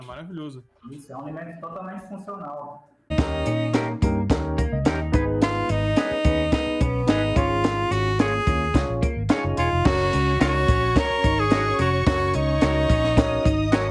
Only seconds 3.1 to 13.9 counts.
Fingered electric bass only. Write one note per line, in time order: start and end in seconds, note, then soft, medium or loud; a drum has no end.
3.18 3.42 D#2 loud
3.46 3.94 A#2 medium
4.02 4.26 G2 medium
4.30 4.65 D#2 medium
4.72 4.84 C#2 medium
4.86 5.09 D#2 medium
5.14 5.61 G#1 medium
5.69 5.93 G#1 medium
6.11 muted fingered electric bass stroke soft
6.25 6.49 D#2 medium
6.66 muted fingered electric bass stroke soft
6.81 7.04 B1 medium
7.08 7.32 G#1 medium
7.36 7.83 G#1 medium
7.91 8.38 G#1 medium
8.47 8.71 D#2 medium
8.74 8.86 C#2 medium
8.88 9.00 A#1 medium
9.16 9.28 G#1 medium
9.44 9.56 F#1 medium
9.57 9.69 E1 medium
9.72 9.84 F1 medium
9.85 10.09 F#1 medium
10.14 10.37 C#2 medium
10.41 10.64 C#2 medium
10.69 10.92 A#1 medium
11.10 muted fingered electric bass stroke medium
11.24 11.71 G#1 medium
11.79 12.03 F1 medium
12.07 12.30 F#1 loud
12.35 12.58 C#2 loud
12.62 12.86 C#2 medium
12.90 13.37 A#1 medium
13.45 13.91 G#1 loud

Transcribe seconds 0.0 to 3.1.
Maravilhoso. Isso, é um alimento totalmente funcional.